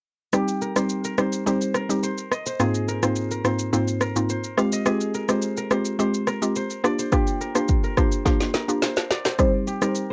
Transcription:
0.33 G3 C4 D#4 G4, cross-stick, shaker
0.48 shaker
0.62 A#4, shaker
0.76 G3 C4 D#4 G4 C5, cross-stick, shaker
0.89 shaker
1.04 A#4, shaker
1.18 G3 C4 D#4 G4 C5, cross-stick, shaker
1.32 shaker
1.46 G3 C4 D#4 G4 C5, shaker
1.61 shaker
1.74 A#4, cross-stick, shaker
1.89 G3 C4 D#4 G4, shaker
2.03 C5, shaker
2.18 shaker
2.31 D#5, cross-stick, shaker
2.46 C5, shaker
2.59 G#2 A#3 C4 D#4 F4 G#4, cross-stick, shaker
2.74 shaker
2.88 A#4, shaker
3.02 G#2 A#3 C4 D#4 F4 C5, cross-stick, shaker
3.16 shaker
3.31 A#4, shaker
3.44 G#2 A#3 C4 D#4 F4 C5, cross-stick, shaker
3.59 shaker
3.73 G#2 A#3 C4 D#4 F4 C5, shaker
3.88 shaker
4.01 A#4, cross-stick, shaker
4.16 G#2 A#3 C4 D#4 F4, shaker
4.29 C5, shaker
4.44 shaker
4.57 G#3 C4 F4 G4 F5, cross-stick, shaker
4.72 D#5, shaker
4.86 G#3 C4 F4 G4 G#4, cross-stick, shaker
5.01 shaker
5.14 A#4, shaker
5.29 G#3 C4 F4 G4 C5, cross-stick, shaker
5.42 shaker
5.57 A#4, shaker
5.71 G#3 C4 F4 G4 C5, cross-stick, shaker
5.85 shaker
5.99 G#3 C4 F4 G4 C5, shaker
6.14 shaker
6.27 A#4, cross-stick, shaker
6.42 G#3 C4 F4 G4, shaker
6.56 C5, shaker
6.70 shaker
6.84 A#3 D4 F4 G4 D5, cross-stick, shaker
6.99 C5, shaker
7.12 A#3 D4 F4 G4, kick, cross-stick, shaker
7.27 shaker
7.41 A#4, shaker
7.55 A#3 D4 F4 G4 C5, cross-stick, shaker
7.68 kick, shaker
7.83 A#4, shaker
7.97 A#3 D4 F4 G4 C5, kick, cross-stick, shaker
8.12 shaker
8.25 A#3 D4 F4 G4 C5, kick, snare, shaker
8.40 snare, shaker
8.54 A#4, snare, shaker
8.68 A#3 D4 F4 G4, shaker
8.82 C5, snare, shaker
8.97 snare, shaker
9.11 D5, snare, shaker
9.25 C5, snare, shaker
9.39 G3 C4 D#4 G4 C5, kick, cross-stick, shaker
9.67 G4, shaker
9.82 G3 C4 D#4 G4 A#4 C5, cross-stick, shaker
9.95 shaker

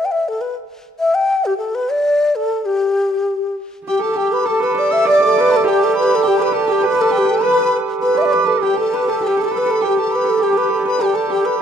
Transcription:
0.05 G5
0.11 E5
0.28 A4
0.41 B4
1.00 E5
1.14 G5
1.45 G4
1.57 A4
1.75 B4
1.91 D5
2.35 A4
2.65 G4
3.85 G4 G5
3.99 A4 A5
4.14 G4 A4 G5
4.32 B4 B5
4.45 A4 A5
4.60 B4 B5
4.75 D5 D6
4.79 D5
4.91 E5 E6
5.05 D5 D6
5.20 A4
5.25 A4
5.38 B4
5.48 A4 A5
5.56 A4
5.64 G4 G5
5.68 G4
5.80 A5
5.84 A4
5.94 B5
5.99 B4
6.15 A4
6.23 G4 G5
6.28 G4
6.38 B4 B5
6.42 B4
6.52 A4 B4 A5
6.57 A4
6.64 G4 A5
6.68 G5
6.72 G4
6.81 B4 B5
6.88 B4
6.95 A4 A5
7.01 A4
7.10 G4 G5
7.18 G4
7.25 A4
7.31 A4
7.41 B4 B5
8.01 B4 B5
8.15 D5 D6
8.22 D5 E5
8.27 D6
8.32 B4 B5
8.43 A4 B4 A5
8.47 A4
8.61 G4 G5
8.74 A4 B4 A5
8.79 A4
8.94 B4
9.07 A4 A5
9.21 G4 G5
9.27 G4
9.37 A4 A5
9.42 G4 A4 A5
9.48 A4 B4 B5
9.58 B4
9.66 A4
9.71 A4
9.81 G4 G5
9.86 G4
9.97 A4 A5
10.02 A4
10.12 B4 B5
10.24 A4
10.29 A4
10.39 G4 G5
10.43 G4
10.53 B4
10.57 B4 B5
10.69 A4
10.73 A4
10.79 D5
10.85 B4 B5
10.99 G4 G5
11.13 A4 A5
11.30 G4 G5
11.45 B4 B5

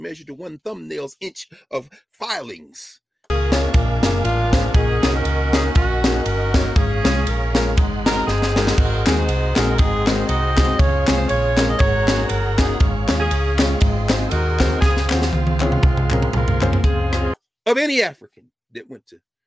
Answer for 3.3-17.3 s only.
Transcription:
Already playing: C#2 A#2 C#4 F4 G#4 A#4 F5 G#5 C#6
3.51 G#3 A#3 C#4 D4 F4 G#4 C#5, snare, ride
3.72 A#1 A#2 A#4 F5 D6, kick, ride
4.02 F#1 A#3 D4 F4 G#4 A#4, snare, ride
4.24 A1 G#3 D4 F4, ride
4.53 A#3 D4 F4 G#4 C5, kick, snare, ride
4.74 A#1 A#2 C#4 D#4 G#4 D#5 F#5 C#6, kick, ride
5.03 C2 A#3 C#4 D#4 F#4 A#4, snare, ride
5.15 C#4 F#4 A#4
5.25 C#2, ride
5.53 A#3 C#4 D#4 F#4 G#4 A#4, snare, ride
5.75 A#1 C#4 D#4 F#4, kick, ride
6.04 A#3 C#4 D#4 F#4 G#4, snare, ride
6.25 G1 C#4 F#4 A#4, ride
6.54 A#3 C#4 D#4 F#4 C#5, kick, snare, ride
6.75 G#1 G#2 C#4 F4 G#4 C#5 F5, kick, ride
7.04 C2 G#3 C#4 F4 G#4 C#5, snare, ride
7.27 A#1 A#4, ride
7.55 G#3 C#4 F4 G#4 A#4, snare, ride
7.76 G#1 G#2 D#5 F#5 C6, kick, ride
8.06 G#3 C4 D#4 F#4 G#4 A#4, snare, ride
8.27 G1 C4 D#4 G#4, snare
8.42 snare
8.56 G#3 C4 D#4 F#4 A#4, snare
8.67 snare
8.77 G#1 D#4 F#4 A#4, kick, crash
9.06 D#2 G#3 C4 D#4 F#4 G#4, snare, clap, ride
9.17 D#4 F#4 C5
9.29 C2, ride
9.56 A#1 G#3 C4 D#4 F#4 G#4 A#4, snare, clap, ride
9.78 G#1 G#2 C4 D#4 G#4, kick, ride
10.06 G#3 C4 D#4 F#4 A#4 C5, snare, clap, ride
10.27 C2 F#4 C5 D#5, ride
10.57 G#3 C4 D#4 F#4 G#4, kick, snare, clap, ride
10.78 C#2 C#3 F4 G#4 C#5 F5, kick, ride
11.07 C2 G#3 C4 C#4 F4 G#4, snare, clap, ride
11.18 C5
11.28 A#1 F4 G#4 C#5, ride
11.57 G#3 C4 C#4 F4 A#4, snare, clap, ride
11.68 D#5
11.79 G#1 G#2 F#4 G#4 A#4 C#5 F#5 A#5, kick, ride
12.08 A#3 C#4 D#4 F#4 G#4, snare, clap, ride
12.29 G1 A#4, ride
12.58 A#3 C#4 D#4 F4 F#4 G#4, kick, snare, clap, ride
12.80 G#1 G#2 C#5 F5 C#6, kick, ride
13.08 D#2 G#3 C#4 F4 G#4 C#5, snare, clap, ride
13.20 C#4 F4 G#4
13.31 C#2, ride
13.58 G#3 C4 C#4 F4 G#4 C#5, snare, clap, ride
13.80 G#1 G#2 D#5 C6, kick, ride
14.09 C4 D#4 F#4 G#4 C5, snare, clap, ride
14.30 D#2 D#4 F#4 A#4, ride
14.59 C4 D#4 F#4 G#4 C5, kick, snare, clap, ride
14.81 C#2 C#3 C4 F4 G#4 C5 F5, kick, snare
14.97 snare
15.09 D#2 C4 C#4 F4 F#4 G#4 C5, snare, clap
15.22 snare
15.30 C#2 F4, high tom
15.47 high tom
15.60 G#3 C4 C#4 F4 G#4 C#5, clap, high tom
15.72 mid tom
15.83 C2, kick, mid tom
15.97 mid tom
16.10 C4 C#4 F4 G#4 A#4, clap, mid tom
16.22 mid tom
16.33 C2 F4 A#4, mid tom
16.48 floor tom
16.61 C4 C#4 F4 G#4 C5, clap, floor tom
16.73 floor tom
16.83 C#2 C#3 G#3 C4 F4 G#4 C5 F5 C6, kick, closed hi-hat
17.13 C4 C#4 F4 G#4, cross-stick, closed hi-hat
17.24 C4 F4 G#4

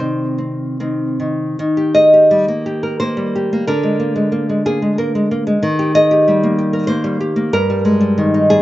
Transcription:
Already playing: C3 C5
0.00 D#3 C4
0.38 C4
0.80 D#3 C4
1.20 D#3
1.59 D#3
1.77 G4
1.95 G#4 D#5
2.14 G4
2.31 G3
2.48 A#3
2.66 G4
2.83 A#4
3.00 A#3 C5
3.17 G3
3.36 G4
3.53 A#3
3.67 D3 A#4
3.83 G#3
4.00 A#3
4.16 G#3
4.32 A#3
4.49 G#3
4.66 A#3 G#4
4.82 G#3
4.98 A#3 A#4
5.15 G#3
5.31 A#3
5.47 G#3
5.63 D#3
5.79 G4
5.95 G#4 D#5
6.11 G4
6.28 G3
6.43 A#3
6.59 G4
6.73 A#4
6.87 A#3 C5
7.04 G3
7.21 G4
7.36 A#3
7.53 G2 A#4
7.70 G3
7.85 G#3
8.01 G3
8.18 D#3
8.34 D#4
8.50 G3 G#4

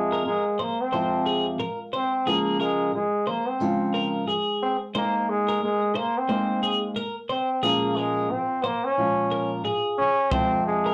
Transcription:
Already playing: F2 C3 F3 G#3 C4 F4
0.12 A#4
0.24 F2 C3 F3 G#3
0.58 F2 C3 F3 A#3 C5
0.81 C4
0.92 F2 C3 F3 G#3 C4 F4 C5
1.26 G#4
1.58 F2 C3 F3 A#4
1.93 C4 C5
2.26 C#3 F3 G#3 A#3 C#4 F4 G#4
2.60 G#3 A#4
2.93 C#3 F3 G#3
3.26 C#3 F3 A#3 C5
3.48 C4
3.60 C#3 F3 G#3 F4
3.94 A#4
4.27 C#3 F3 G#4
4.62 C4
4.94 G#3 A#3 D#4 G#4 C5
5.29 G#3
5.49 A#4
5.61 G#3 A#3
5.94 G#3 A#3 C5
6.18 C4
6.28 G#3 A#3 D#4 G#4 C5
6.63 G#4
6.94 G#3 A#3 A#4
7.29 C4 C5
7.62 A#2 F3 G#3 A#3 C#4 F4 G#4
7.97 G#3 A#4
8.30 A#2 F3 C4
8.63 A#2 F3 A#3 C5
8.84 C#4
8.97 A#2 F3 G#3 C#4 F4
9.32 A#4
9.64 A#2 F3 G#4
9.98 A#2 F3 C#4
10.31 F2 C3 F3 G#3 C4 F4 C5, kick
10.66 G#3
10.86 A#4

